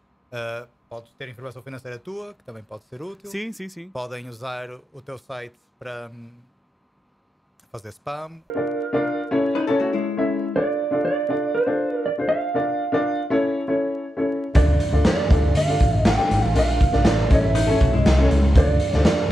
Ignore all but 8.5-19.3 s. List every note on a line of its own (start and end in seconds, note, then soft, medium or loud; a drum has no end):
8.50 9.27 A#4 medium
8.55 8.82 D4 medium
8.55 8.82 F4 medium
8.55 8.83 A#4 medium
8.55 8.83 D5 medium
8.93 9.19 D4 medium
8.93 9.20 F4 medium
8.93 9.20 A#4 medium
8.93 9.20 D5 medium
9.31 9.61 C#4 loud
9.31 9.61 E4 medium
9.31 9.61 A4 medium
9.31 9.62 C#5 loud
9.55 9.68 D#4 medium
9.55 9.67 B4 medium
9.67 9.80 C#4 medium
9.67 10.03 C#4 medium
9.67 10.03 E4 medium
9.67 9.80 A4 medium
9.67 10.04 A4 medium
9.67 10.04 C#5 medium
9.80 9.92 A3 medium
9.80 9.92 F#4 medium
9.93 10.53 G#3 medium
9.93 10.53 E4 medium
10.17 10.44 C#4 medium
10.17 10.44 E4 medium
10.17 10.44 A4 medium
10.17 10.45 E5 medium
10.56 10.82 D4 medium
10.56 10.82 F4 medium
10.56 10.82 A4 medium
10.56 11.02 D5 medium
10.56 10.83 D5 medium
10.91 11.18 D4 medium
10.91 11.19 F4 medium
10.91 11.19 A4 medium
10.91 11.19 D5 medium
11.05 11.52 D5 loud
11.29 11.56 D4 medium
11.29 11.56 F4 medium
11.29 11.57 A4 medium
11.29 11.57 D5 medium
11.55 11.97 C5 medium
11.66 12.02 D4 medium
11.66 12.03 F4 medium
11.66 12.03 A4 medium
11.66 12.03 D5 medium
11.97 12.07 A#4 medium
12.06 12.12 D5 medium
12.18 12.44 D4 medium
12.18 12.44 F4 medium
12.18 12.45 A4 medium
12.18 12.45 C5 medium
12.29 13.26 F5 loud
12.54 12.81 D4 medium
12.54 12.82 F4 medium
12.54 12.82 A#4 medium
12.54 12.82 D5 medium
12.92 13.19 D4 medium
12.92 13.19 F4 medium
12.92 13.19 A#4 medium
12.92 13.20 D5 loud
13.30 13.60 C#4 medium
13.30 13.60 E4 medium
13.30 13.61 A4 medium
13.30 13.61 C#5 loud
13.68 14.03 C#4 medium
13.68 14.03 E4 medium
13.68 14.03 A4 medium
13.68 14.04 C#5 medium
14.17 14.44 C#4 medium
14.17 14.44 E4 medium
14.17 14.44 A4 medium
14.17 14.44 C#5 medium
14.54 14.76 D2 loud
14.54 14.81 D4 medium
14.54 14.81 F4 medium
14.54 14.82 A4 medium
14.54 14.82 D5 medium
14.54 15.03 D5 medium
14.54 kick loud
14.54 closed hi-hat medium
14.80 closed hi-hat medium
14.92 15.03 D2 medium
14.92 15.19 D4 medium
14.92 15.19 F4 medium
14.92 15.20 A4 medium
14.92 15.20 D5 medium
15.05 15.26 F2 medium
15.05 15.57 D5 medium
15.05 snare loud
15.05 closed hi-hat medium
15.30 15.52 D2 medium
15.30 15.57 D4 medium
15.30 15.57 F4 medium
15.30 15.58 A4 medium
15.30 15.58 D5 medium
15.30 kick medium
15.30 closed hi-hat medium
15.55 15.77 D3 loud
15.55 16.07 F5 medium
15.55 closed hi-hat loud
15.68 16.03 D4 medium
15.68 16.04 F4 medium
15.68 16.04 A4 medium
15.68 16.04 D5 medium
15.68 closed hi-hat soft
15.80 16.02 A1 medium
15.80 kick medium
15.80 closed hi-hat medium
16.05 16.16 A1 medium
16.05 16.53 G5 medium
16.05 snare loud
16.05 closed hi-hat medium
16.18 16.44 D4 medium
16.18 16.44 F4 medium
16.18 16.44 A4 medium
16.18 16.45 D5 medium
16.31 16.41 G#1 loud
16.31 closed hi-hat medium
16.43 16.54 A1 medium
16.55 16.76 A#1 medium
16.55 16.82 D4 medium
16.55 16.82 F4 medium
16.55 16.82 A#4 medium
16.55 16.82 D5 medium
16.55 17.04 F5 loud
16.55 closed hi-hat medium
16.80 kick medium
16.80 closed hi-hat medium
16.93 17.04 A#1 medium
16.93 17.19 D4 medium
16.93 17.19 F4 medium
16.93 17.19 A#4 medium
16.93 17.20 D5 medium
16.93 snare soft
17.05 17.27 A1 medium
17.05 17.33 D5 medium
17.05 snare loud
17.05 closed hi-hat medium
17.30 17.73 A1 medium
17.30 17.61 C#4 medium
17.30 17.61 E4 medium
17.30 17.61 A4 medium
17.30 17.61 C#5 medium
17.30 17.97 E5 medium
17.30 kick medium
17.30 closed hi-hat medium
17.55 17.67 D#4 medium
17.55 17.67 B4 medium
17.55 closed hi-hat loud
17.67 17.80 C#4 medium
17.67 18.04 C#4 medium
17.67 18.04 E4 medium
17.67 17.79 A4 medium
17.67 18.04 A4 medium
17.67 18.05 C#5 medium
17.80 18.02 B1 medium
17.80 17.92 A3 medium
17.80 17.92 F#4 medium
17.80 kick medium
17.80 closed hi-hat medium
17.93 18.53 G#3 medium
17.93 18.52 E4 medium
17.93 18.28 D#5 medium
18.06 18.27 C2 medium
18.06 snare loud
18.06 closed hi-hat medium
18.18 18.45 C#4 medium
18.18 18.44 E4 medium
18.18 18.45 A4 medium
18.18 18.45 C#5 medium
18.31 18.52 C#2 medium
18.31 closed hi-hat medium
18.55 18.77 D2 loud
18.55 18.82 D4 medium
18.55 18.82 F4 medium
18.55 18.82 A4 medium
18.55 18.83 D5 medium
18.55 19.05 D5 medium
18.55 kick loud
18.55 closed hi-hat medium
18.80 closed hi-hat medium
18.93 19.06 D2 medium
18.93 19.20 D4 medium
18.93 19.20 F4 medium
18.93 19.20 A4 medium
18.93 19.20 D5 medium
18.93 snare soft
19.05 19.27 F2 medium
19.05 19.31 D5 loud
19.05 snare loud
19.05 closed hi-hat medium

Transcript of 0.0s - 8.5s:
Uh, podes ter informação financeira tua, que também pode ser útil. Sim, sim, sim. Podem usar o teu site para hum, fazer spam